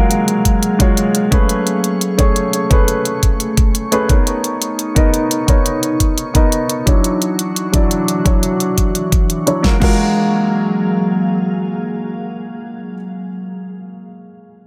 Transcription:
Already playing: ambient pad F#3 A#3 G#4 F5, grand piano G#3 F4 F#4 A#4 C#5
0.11 closed hi-hat
0.28 closed hi-hat
0.45 kick, closed hi-hat
0.63 closed hi-hat
0.79 grand piano G#3 F4 F#4 C#5, kick, closed hi-hat
0.97 closed hi-hat
1.15 closed hi-hat
1.31 grand piano A3 C#4 G#4 B4, ambient pad A3 C#6, kick, closed hi-hat
1.49 closed hi-hat
1.67 closed hi-hat
1.84 closed hi-hat
2.01 closed hi-hat
2.18 grand piano A3 C#4 G#4 C#5, kick, closed hi-hat
2.36 closed hi-hat
2.53 closed hi-hat
2.70 grand piano A3 C#4 G#4 B4, kick, closed hi-hat
2.88 closed hi-hat
3.05 closed hi-hat
3.23 kick, closed hi-hat
3.40 closed hi-hat
3.57 kick, closed hi-hat
3.75 closed hi-hat
3.92 grand piano A3 C#4 G#4 B4, closed hi-hat
4.08 grand piano B3 D#4 A#4 C#5, ambient pad D#4, kick, closed hi-hat
4.27 closed hi-hat
4.44 closed hi-hat
4.62 closed hi-hat
4.79 closed hi-hat
4.95 grand piano B3 D#4 A#4 D#5, kick, closed hi-hat
5.14 closed hi-hat
5.31 closed hi-hat
5.47 grand piano B3 D#4 A#4 C#5, kick, closed hi-hat
5.66 closed hi-hat
5.83 closed hi-hat
6.00 kick, closed hi-hat
6.18 closed hi-hat
6.34 grand piano B3 D#4 A#4 D#5, kick, closed hi-hat
6.52 closed hi-hat
6.70 closed hi-hat
6.86 ambient pad E3 D4 F#4, grand piano F#3 D4 E4 C#5, kick, closed hi-hat
7.04 closed hi-hat
7.22 closed hi-hat
7.39 closed hi-hat
7.56 closed hi-hat
7.72 grand piano F#3 D4 E4 D5, kick, closed hi-hat
7.91 closed hi-hat
8.08 closed hi-hat
8.24 grand piano F#3 D4 E4 C#5, kick, closed hi-hat
8.43 closed hi-hat
8.60 closed hi-hat
8.78 kick, closed hi-hat
8.95 closed hi-hat
9.12 kick, closed hi-hat
9.30 closed hi-hat
9.46 grand piano F#3 D4 E4 C#5, closed hi-hat
9.63 ambient pad F#3 A#3 G#4 F5, grand piano G#3 F4 F#4 A#4, kick, snare
9.80 grand piano G#3 F4 F#4 A#4, kick, crash

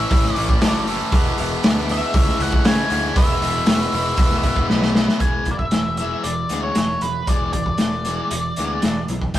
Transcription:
Already playing: overdriven electric guitar E3 A3 C#4 E4, lead electric guitar E5, glockenspiel C#6
0.11 picked electric bass A1, overdriven electric guitar A2 E3 A3 C#4 E4, kick, open hi-hat
0.24 snare
0.34 picked electric bass A1, overdriven electric guitar A2 E3 A3 C#4 E4, lead electric guitar D5, open hi-hat
0.49 kick
0.61 picked electric bass F#1, overdriven electric guitar A2 E3 A3 C#4 E4, glockenspiel A5, snare, open hi-hat
0.87 overdriven electric guitar A2 E3 A3 C#4 E4, glockenspiel E6, open hi-hat
1.12 picked electric bass E1, overdriven electric guitar E2 B2 E3 G#3 B3 E4, glockenspiel D6, kick, open hi-hat
1.38 picked electric bass E1, overdriven electric guitar E2 B2 E3 G#3 B3 E4, open hi-hat
1.63 picked electric bass D2, overdriven electric guitar E2 B2 E3 G#3 B3 E4, snare, open hi-hat
1.89 overdriven electric guitar E2 B2 E3 G#3 B3 E4, lead electric guitar E5, open hi-hat
2.14 picked electric bass C#2, overdriven electric guitar C#3 E3 G#3 C#4 E4, glockenspiel C#6, kick, open hi-hat
2.28 snare
2.40 picked electric bass C#2, overdriven electric guitar C#3 E3 G#3 C#4 E4, lead electric guitar F#5, open hi-hat
2.52 kick
2.65 overdriven electric guitar C#3 E3 G#3 C#4 E4, picked electric bass C#3, lead electric guitar G#5, glockenspiel C#6, snare, open hi-hat
2.90 picked electric bass D2, overdriven electric guitar C#3 E3 G#3 C#4 E4, open hi-hat
3.15 picked electric bass E1, overdriven electric guitar E2 B2 E3 G#3 B3 E4, lead electric guitar E5, glockenspiel B5, kick, open hi-hat
3.41 picked electric bass E1, overdriven electric guitar E2 B2 E3 G#3 B3 E4, open hi-hat
3.66 picked electric bass E1, overdriven electric guitar E2 B2 E3 G#3 B3 E4, glockenspiel C#6, snare, open hi-hat
3.92 picked electric bass E1, overdriven electric guitar E2 B2 E3 G#3 B3 E4, glockenspiel B5, open hi-hat
4.17 picked electric bass E1, overdriven electric guitar E2 B2 E3 G#3 B3 E4, kick, open hi-hat
4.31 snare
4.43 picked electric bass E1, overdriven electric guitar E2 B2 E3 G#3 B3 E4, kick, open hi-hat
4.56 kick
4.70 picked electric bass B1, overdriven electric guitar E2 B2 E3 G#3 B3 E4, glockenspiel G#5, snare
4.82 snare
4.95 overdriven electric guitar E2 B2 E3 G#3 B3 E4, snare
5.08 snare
5.20 picked electric bass E1, overdriven electric guitar E2 E3 G#3, lead electric guitar G#5, kick, closed hi-hat
5.45 picked electric bass E1, overdriven electric guitar E2 E3, kick, closed hi-hat
5.51 lead electric guitar D5
5.59 lead electric guitar E5, kick
5.71 picked electric bass E1, overdriven electric guitar E2 E3, snare, closed hi-hat
5.97 overdriven electric guitar E2 E3 G#3, lead electric guitar E5, closed hi-hat
6.24 picked electric bass E1, overdriven electric guitar E2 E3, lead electric guitar D5, closed hi-hat
6.49 picked electric bass D2, overdriven electric guitar E2 E3 G#3, closed hi-hat
6.63 lead electric guitar C#5
6.75 picked electric bass E1, overdriven electric guitar E2 E3, snare, closed hi-hat
7.01 picked electric bass E1, overdriven electric guitar E2 E3, lead electric guitar B4, closed hi-hat
7.27 picked electric bass E1, overdriven electric guitar E2 E3 G#3, lead electric guitar D5, kick, closed hi-hat
7.53 picked electric bass E1, overdriven electric guitar E2 E3, lead electric guitar D5, kick, closed hi-hat
7.66 kick
7.78 picked electric bass E1, overdriven electric guitar E2, snare, closed hi-hat
7.82 overdriven electric guitar E3
8.05 overdriven electric guitar E2 E3 G#3, closed hi-hat
8.31 picked electric bass E1, overdriven electric guitar E2 E3, closed hi-hat
8.56 picked electric bass D2, overdriven electric guitar E2 E3 G#3, closed hi-hat
8.82 picked electric bass E1, overdriven electric guitar E2 E3, snare, closed hi-hat
9.08 picked electric bass B1, overdriven electric guitar E2 E3, closed hi-hat
9.22 kick
9.34 picked electric bass A1, overdriven electric guitar A2, kick, closed hi-hat

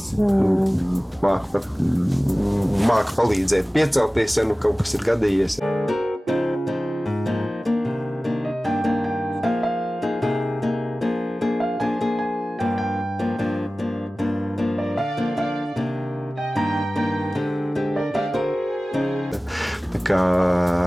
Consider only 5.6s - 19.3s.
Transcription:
Already playing: nylon-string guitar D3 G#3 C4, grand piano D4 G#4 A#4 D5
5.88 nylon-string guitar C4 F#4 A#4
6.27 nylon-string guitar C#3 F3 C4 D#4, tine electric piano F4
6.67 nylon-string guitar F3 C4 D#4
7.06 nylon-string guitar G#2
7.26 nylon-string guitar F3 A#3 D#4
7.65 nylon-string guitar D#3 A#3 D4
7.85 nylon-string guitar C3
8.24 nylon-string guitar D#3 A#3 D4
8.45 grand piano D#5
8.64 nylon-string guitar G2 D#3 A#3 D4, grand piano G5
8.84 nylon-string guitar D#3 A#3 D4
9.04 grand piano G5
9.43 nylon-string guitar F3 A#3 D#4 G#4, grand piano F5
9.63 grand piano F5
10.02 nylon-string guitar A#3 D#4 G#4
10.22 nylon-string guitar C3 A#3 D#4 G#4
10.62 nylon-string guitar A#3 D#4 G#4
11.01 nylon-string guitar F3 A#3 D4 G#4
11.41 nylon-string guitar A#3 D4 G#4
11.60 grand piano F5
11.80 nylon-string guitar F3 A#3 D4 G#4, grand piano G#5
12.01 nylon-string guitar A#3 D4 G#4
12.19 grand piano G#5
12.59 nylon-string guitar G2 F3 A#3 D4, grand piano G5
12.78 grand piano G5
13.19 nylon-string guitar F3 A#3 D4
13.38 nylon-string guitar G2 F3 A#3 D4
13.79 nylon-string guitar F3 A#3 D4
14.19 nylon-string guitar G2 F3 A#3 D4
14.58 nylon-string guitar F3 A#3 D4
14.78 violin section A#4, grand piano D5
14.97 nylon-string guitar D3, violin section D5, grand piano F5
15.17 nylon-string guitar F3 A#3 D4
15.36 nylon-string guitar F3 A#3 D4, violin section D5, grand piano F5
15.76 nylon-string guitar C3 D#3 A#3 D4
16.36 violin section D#5, grand piano G5
16.55 nylon-string guitar G2 D#3 A#3 D4, violin section G5, grand piano A#5
16.94 nylon-string guitar D#3 A#3 D4, violin section G5, grand piano A#5
17.35 nylon-string guitar D3 G#3 C4 G4
17.75 nylon-string guitar G#3 C4 G4
17.94 violin section A#4, grand piano D5
18.14 nylon-string guitar D3 G#3 C4 G4, violin section D5, grand piano F5
18.33 nylon-string guitar C4 F#4 A#4, violin section G#4, grand piano C5
18.93 nylon-string guitar C#3 F3 C4 D#4

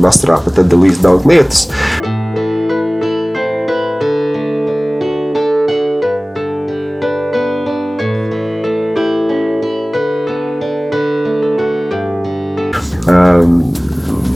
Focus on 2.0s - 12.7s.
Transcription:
Already playing: harp G4
2.03 nylon-string guitar A2, harp A4
2.36 nylon-string guitar E3, harp A4
2.69 nylon-string guitar A3, harp B4
3.01 nylon-string guitar E4, harp A4
3.35 nylon-string guitar C4, harp C5
3.68 nylon-string guitar E4, harp B4
4.00 nylon-string guitar D3, harp A4
4.34 nylon-string guitar A3
4.67 nylon-string guitar D4
5.01 nylon-string guitar F#4
5.35 nylon-string guitar D4 A4
5.68 nylon-string guitar F#4 F#5
6.02 nylon-string guitar G2, harp B4
6.35 nylon-string guitar D3, harp A4
6.68 nylon-string guitar G3
7.02 nylon-string guitar D4, harp B4
7.33 nylon-string guitar B3, harp B4
7.66 nylon-string guitar D4
7.99 nylon-string guitar A2, harp C#5
8.31 nylon-string guitar E3
8.64 nylon-string guitar A3, harp A4
8.95 nylon-string guitar E4, harp G4
9.29 nylon-string guitar C#4
9.62 nylon-string guitar E4
9.93 nylon-string guitar D3, harp B4
10.27 nylon-string guitar B3, harp A4
10.61 nylon-string guitar D4
10.92 nylon-string guitar D3, harp B4
11.25 nylon-string guitar A3
11.43 harp A4
11.58 nylon-string guitar D3, harp F#4
11.91 nylon-string guitar G2, harp G4
12.24 nylon-string guitar D3
12.57 nylon-string guitar B3, harp A4

